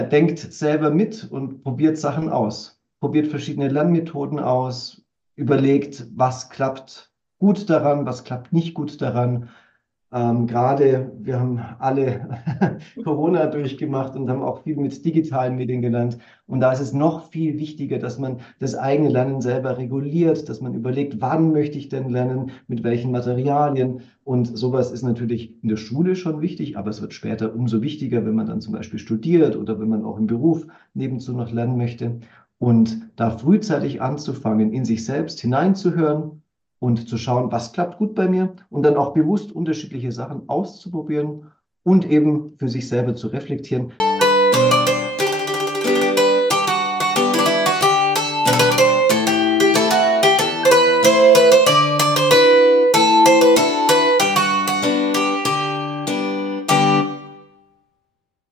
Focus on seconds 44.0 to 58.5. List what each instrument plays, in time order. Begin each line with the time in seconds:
Already playing: steel-string acoustic guitar G2, bouzouki A4
44.21 bouzouki B4
44.52 steel-string acoustic guitar B2 G3 D4, bouzouki C5
44.71 bouzouki D5
44.87 bouzouki C5
45.19 steel-string acoustic guitar D3, bouzouki G4
45.27 bouzouki G4
45.32 bouzouki G4
45.39 bouzouki G4
45.47 bouzouki G4
45.54 bouzouki G4
45.60 bouzouki G4
45.67 bouzouki G4
45.75 bouzouki G4
45.81 steel-string acoustic guitar G3 B3, bouzouki G4
45.85 steel-string acoustic guitar D4, bouzouki G4
45.95 bouzouki G4
46.01 bouzouki G4
46.17 bouzouki B4
46.50 steel-string acoustic guitar G2, bouzouki G4
46.67 bouzouki F#4
47.00 bouzouki F#4
47.16 steel-string acoustic guitar G3 B3 D4, bouzouki G4
47.34 bouzouki E4
47.39 bouzouki D4
47.46 bouzouki E4
47.66 bouzouki F#4
47.81 steel-string acoustic guitar D3, bouzouki G4
48.16 bouzouki A4
48.45 steel-string acoustic guitar B2 G3 D4, bouzouki B4
48.53 bouzouki A4
48.59 bouzouki B4
48.72 bouzouki D5
48.78 bouzouki C5
49.09 steel-string acoustic guitar A2, bouzouki A4
49.27 bouzouki G4
49.60 bouzouki G4
49.74 steel-string acoustic guitar A3 C4 E4, bouzouki A4
49.91 bouzouki F#4
50.23 bouzouki G4
50.39 steel-string acoustic guitar E2, bouzouki A4
50.65 bouzouki C5
50.71 bouzouki B4
51.03 steel-string acoustic guitar A3 C4 E4, bouzouki C5
51.35 bouzouki B4
51.52 bouzouki C5
51.66 steel-string acoustic guitar D3, bouzouki D5
51.99 bouzouki D5
52.16 bouzouki C5
52.31 steel-string acoustic guitar D4 E4 F#4, bouzouki B4
52.94 steel-string acoustic guitar A2, bouzouki A4
53.26 bouzouki C5
53.41 bouzouki B4
53.56 steel-string acoustic guitar D4 E4 F#4, bouzouki A4
53.89 bouzouki B4
54.20 steel-string acoustic guitar G2, bouzouki G4
54.36 bouzouki F#4
54.68 bouzouki F#4
54.82 steel-string acoustic guitar G3 B3 D4
55.14 bouzouki G4
55.45 steel-string acoustic guitar D3, bouzouki G4
56.07 steel-string acoustic guitar G3 B3 D4
56.68 steel-string acoustic guitar G2 D3 G3 B3 D4, bouzouki G4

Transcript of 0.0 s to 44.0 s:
denkt selber mit und probiert Sachen aus probiert verschiedene Lernmethoden aus, überlegt, was klappt gut daran, was klappt nicht gut daran. Ähm, gerade wir haben alle Corona durchgemacht und haben auch viel mit digitalen Medien gelernt. Und da ist es noch viel wichtiger, dass man das eigene Lernen selber reguliert, dass man überlegt, wann möchte ich denn lernen, mit welchen Materialien. Und sowas ist natürlich in der Schule schon wichtig, aber es wird später umso wichtiger, wenn man dann zum Beispiel studiert oder wenn man auch im Beruf nebenzu noch lernen möchte. Und da frühzeitig anzufangen, in sich selbst hineinzuhören und zu schauen, was klappt gut bei mir und dann auch bewusst unterschiedliche Sachen auszuprobieren und eben für sich selber zu reflektieren,